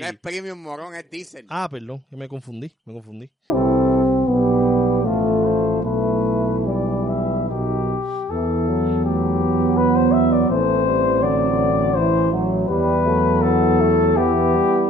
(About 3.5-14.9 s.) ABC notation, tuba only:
X:1
M:3/4
L:1/8
Q:1/4=81
K:Em
V:1 name="Tuba" clef=bass
C,,2 B,,,2 A,,,2 | B,,,4 B,,, z | E,,6 | A,,,6 |
E,,4- E,, z |]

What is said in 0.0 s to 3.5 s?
no es premium morón, es diesel. Ah, perdón, me confundí, me confundí.